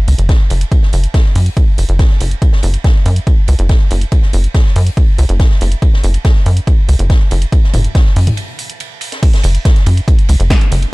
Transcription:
0.08 C#2, open hi-hat, ride
0.18 F#1, closed hi-hat
0.29 kick, snare, closed hi-hat, ride
0.50 F#1, open hi-hat, ride
0.61 closed hi-hat, ride
0.72 kick, closed hi-hat, ride
0.82 snare
0.93 F#1, open hi-hat, ride
1.04 closed hi-hat
1.14 kick, snare, closed hi-hat, ride
1.25 snare
1.35 F#2, open hi-hat
1.46 closed hi-hat
1.57 kick, closed hi-hat, ride
1.78 F#1, open hi-hat, ride
1.89 F#1, closed hi-hat
1.99 kick, snare, closed hi-hat, ride
2.10 snare
2.20 F#1, open hi-hat, ride
2.31 closed hi-hat
2.42 kick, closed hi-hat, ride
2.53 snare
2.63 F#1, open hi-hat, ride
2.74 closed hi-hat, ride
2.84 kick, snare, closed hi-hat, ride
2.95 snare
3.06 F#2, open hi-hat, ride
3.16 closed hi-hat
3.27 kick, closed hi-hat, ride
3.48 C#2, open hi-hat, ride
3.59 F#1, closed hi-hat
3.69 kick, snare, closed hi-hat, ride
3.91 F#1, open hi-hat, ride
4.01 closed hi-hat, ride
4.12 kick, closed hi-hat, ride
4.22 snare
4.33 F#1, open hi-hat, ride
4.44 closed hi-hat
4.54 kick, snare, closed hi-hat, ride
4.66 snare
4.75 F#2, open hi-hat
4.87 closed hi-hat
4.97 kick, closed hi-hat, ride
5.18 C#2, open hi-hat, ride
5.29 F#1, closed hi-hat
5.40 kick, snare, closed hi-hat, ride
5.51 snare
5.61 F#1, open hi-hat, ride
5.72 closed hi-hat
5.82 kick, closed hi-hat, ride
5.93 snare
6.03 F#1, open hi-hat, ride
6.14 closed hi-hat, ride
6.25 kick, snare, closed hi-hat, ride
6.35 snare
6.46 F#2, open hi-hat, ride
6.57 closed hi-hat
6.67 kick, closed hi-hat, ride
6.88 C#2, open hi-hat, ride
6.99 F#1, closed hi-hat
7.10 kick, snare, closed hi-hat, ride
7.31 F#1, open hi-hat, ride
7.41 closed hi-hat, ride
7.52 kick, closed hi-hat, ride
7.64 snare
7.73 F#1, open hi-hat, mid tom, ride
7.84 closed hi-hat
7.95 kick, snare, closed hi-hat, ride
8.06 snare
8.16 F#2, open hi-hat
8.27 closed hi-hat, mid tom
8.37 closed hi-hat, ride
8.58 open hi-hat, ride
8.70 closed hi-hat
8.80 closed hi-hat, ride
9.01 open hi-hat, ride
9.12 snare, closed hi-hat
9.23 kick, closed hi-hat, ride, crash
9.33 snare, closed hi-hat
9.43 F#1, open hi-hat, ride
9.54 closed hi-hat, ride
9.65 kick, snare, closed hi-hat, ride
9.76 snare, closed hi-hat
9.86 F#2, open hi-hat, ride
9.97 closed hi-hat
10.08 kick, closed hi-hat, ride
10.19 closed hi-hat
10.29 C#2, open hi-hat, ride
10.40 F#1, closed hi-hat
10.50 kick, snare, closed hi-hat, ride
10.61 closed hi-hat
10.72 F#1, open hi-hat, ride
10.82 closed hi-hat, ride

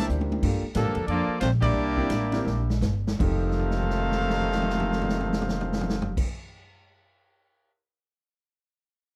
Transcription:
Already playing: A#2 E3 G3 A#3 D4 G4
0.00 E4 G4 C5
0.09 D2, hi-hat pedal, high tom
0.21 high tom
0.32 high tom
0.43 G2 A#3 D4 F4 G4 A4, kick, crash
0.62 muted upright bass stroke
0.74 A2 D3 F3 A#3 D4 F4 G4 A4 A#4, kick, snare, hi-hat pedal, ride
0.86 G2
0.95 F2, ride
1.07 F2 F3 A#3 D4 F4 A4 D5, kick, ride
1.28 muted upright bass stroke
1.40 A#1 A3 C4 D4 F4 C5, kick, snare, hi-hat pedal, ride
1.61 G3 A#3 D4 E4 G4 D5, kick, crash
1.74 C2
1.97 C4 D4 E4 G4 A#4, kick
2.10 A1, kick, snare, hi-hat pedal, ride
2.32 C4 D4 E4 G4 A#4, snare, ride
2.45 A#1, snare
2.70 snare
2.81 G1, snare, hi-hat pedal
3.07 snare
3.19 F1 F2 C3 D#3 F3 A3 D#4 G4 A4 C5 F5, kick, crash
3.44 floor tom
3.51 snare
3.59 floor tom
3.71 snare
3.82 floor tom
3.90 snare
3.99 floor tom
4.11 snare
4.22 floor tom
4.30 snare
4.40 floor tom
4.52 snare
4.62 floor tom
4.70 snare
4.79 floor tom
4.92 snare
5.01 floor tom
5.09 snare
5.20 floor tom
5.33 snare
5.42 floor tom
5.49 snare
5.61 floor tom
5.73 snare
5.81 floor tom
5.89 snare
6.02 floor tom
6.17 kick, crash

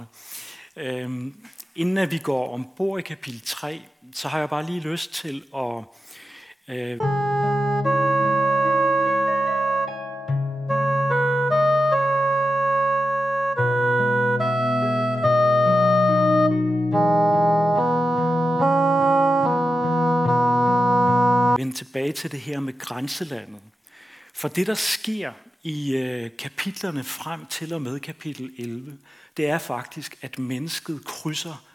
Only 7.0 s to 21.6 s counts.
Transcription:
Already playing: D#4 F#4
7.01 C#3 G#4
7.42 G#3
7.84 E4 C#5
8.24 G#3
8.65 E4
9.06 C#5
9.27 D#5
9.47 E5
9.87 G#5
10.28 C#3
10.69 A3 C#5
11.10 A4 B4
11.51 A3 D#5
11.92 A4 C#5
13.57 B2 B4
13.99 G#3
14.40 B3 E5
14.82 G#4
15.16 E5
15.23 B2 D#5
15.66 F#3
16.08 D#4
16.50 F#4
16.92 E3 G#3
17.33 E3
17.75 E3 B3
18.17 E3
18.59 E3 C#4
19.01 E3
19.42 E3 B3
19.83 E3
20.24 B2 B3
20.65 F#3
21.07 B2
21.48 F#3

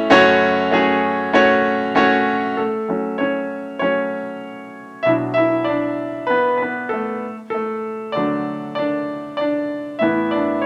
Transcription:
Already playing: A3 C#4 E4 C#5
0.10 F#2 C#3 A3 C#4 F#4 C#5
0.71 A3 C#4 F#4 G#4
1.33 A3 C#4 F#4 C#5
1.95 A3 C#4 F#4 C#5
2.57 A3 A4
2.88 F#3 A3 C#4
3.18 C#4 C#5
3.79 F#3 A3 C#4 C#5
5.03 B2 F#3 D4 E4 E5
5.34 E4 E5
5.64 D5
5.69 D4
6.27 B3 B4
6.58 B4
6.62 B3
6.89 A4
6.94 A3
7.50 A4
7.54 A3
8.12 D3 F#3 D5
8.17 A3 D4
8.75 D4 D5
9.37 D5
9.41 D4
9.99 A2 E3 B3 E4 E5
10.31 D4 D5
10.61 C#5

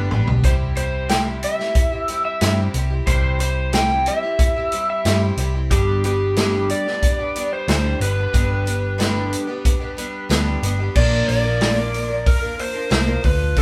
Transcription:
Already playing: G2 D3 G3 B3 D4 G4
0.11 A1 G3 B3 D4 G4, mid tom
0.27 B1 G3 B3 D4 G4, floor tom
0.43 C2 C3 G3 C4 E4 G4 C5, kick, closed hi-hat
0.75 G3 C4 E4 G4 C5, closed hi-hat
1.09 C3 G3 C4 E4 G4 G5, snare, closed hi-hat
1.43 E5, closed hi-hat
1.59 C4 E4 G4, snare
1.75 kick, closed hi-hat
1.92 C4 E4 G4
2.08 G3 C4 E4, closed hi-hat
2.12 G4
2.25 E5
2.41 G2 C3 G3 C4 E4 G4, snare, closed hi-hat
2.74 C2 G3 C4 E4 G4, closed hi-hat
2.90 C4 E4 G4
3.06 C2 C3 G3 C4 E4 G4 C5, kick, closed hi-hat
3.39 G3 C4 E4 G4 C5, closed hi-hat
3.72 C3 G3 C4 E4 G4 G5, snare, closed hi-hat
4.06 E5, closed hi-hat
4.23 C4 E4 G4
4.39 kick, closed hi-hat
4.56 C4 E4 G4
4.72 G3 C4 E4, closed hi-hat
4.76 G4
4.90 E5
5.05 G2 C3 G3 C4 E4 G4, snare, closed hi-hat
5.37 C2 G3 C4 E4 G4, closed hi-hat
5.54 C4 E4 G4
5.70 G1 G2 D3 G3 B3 D4 G4, kick, closed hi-hat
6.04 G3 B3 D4 G4, closed hi-hat
6.36 G2 D3 G3 B3 D4 G4, snare, closed hi-hat
6.69 D5, closed hi-hat
6.86 G3 B3 D4 G4, snare
7.03 kick, closed hi-hat
7.19 G3 B3 D4 G4
7.35 G3 B3 D4 G4, closed hi-hat
7.53 C5
7.68 D2 G2 D3 G3 D4 G4 C5, snare, closed hi-hat
8.00 G1 G3 B3 D4 G4 B4, closed hi-hat
8.18 G3 B3 D4 G4
8.33 G1 G2 D3 G3 B3 D4 G4, kick, closed hi-hat
8.65 G3 B3 D4 G4, closed hi-hat
8.98 G2 D3 G3 B3 D4 G4, snare, closed hi-hat
9.33 closed hi-hat
9.47 G3 B3 D4 G4
9.65 kick, closed hi-hat
9.80 G3 B3 D4 G4
9.97 G3 B3 D4 G4, closed hi-hat
10.29 D2 G2 D3 G3 B3 D4 G4, snare, closed hi-hat
10.63 G1 G3 B3 D4 G4, closed hi-hat
10.79 G3 B3 D4 G4
10.95 A#1 A#2 D3 F3 A#3 D4 A#4 D5, kick, crash
11.28 A#1 D5, open hi-hat
11.45 F3 A#3 D4 A#4
11.61 A#2 D3 F3 A#3 D4 A#4, snare, open hi-hat
11.78 F3 A#3 D4 A#4
11.93 F3 A#3 D4 A#4, open hi-hat
12.09 A#3 D4 A#4
12.13 F3
12.26 A#4, kick, open hi-hat
12.41 F3 A#3 D4 A#4
12.57 F3 A#3 D4 A#4 C5, open hi-hat
12.73 F3 A#3 D4 A#4
12.89 C2 A#2 D3 F3 A#3 D4 A#4 C5, snare, open hi-hat
13.06 F3 A#3 D4 A#4
13.21 D2 F3 D4 F4 A4, kick, open hi-hat
13.25 B4
13.56 D3 F3 D4 F4 A4, kick, open hi-hat

